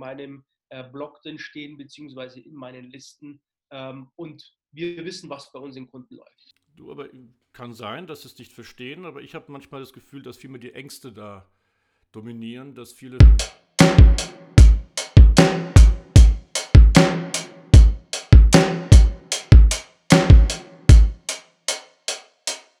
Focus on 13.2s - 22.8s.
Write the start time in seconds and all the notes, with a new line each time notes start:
13.20 kick
13.39 closed hi-hat
13.79 snare, closed hi-hat
13.98 kick
14.18 closed hi-hat
14.58 kick, closed hi-hat
14.97 closed hi-hat
15.17 kick
15.37 snare, closed hi-hat
15.76 kick, closed hi-hat
16.16 kick, closed hi-hat
16.55 closed hi-hat
16.75 kick
16.95 snare, closed hi-hat
17.34 closed hi-hat
17.74 kick, closed hi-hat
18.13 closed hi-hat
18.33 kick
18.53 snare, closed hi-hat
18.92 kick, closed hi-hat
19.32 closed hi-hat
19.52 kick
19.71 closed hi-hat
20.10 snare, closed hi-hat
20.30 kick
20.50 closed hi-hat
20.89 kick, closed hi-hat
21.29 closed hi-hat
21.68 closed hi-hat
22.08 closed hi-hat
22.47 closed hi-hat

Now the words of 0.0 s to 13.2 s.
meinem äh, Blog drin stehen, beziehungsweise in meinen Listen. Ähm, und wir wissen, was bei unseren Kunden läuft. Du, aber kann sein, dass sie es nicht verstehen, aber ich habe manchmal das Gefühl, dass vielmehr die Ängste da dominieren, dass viele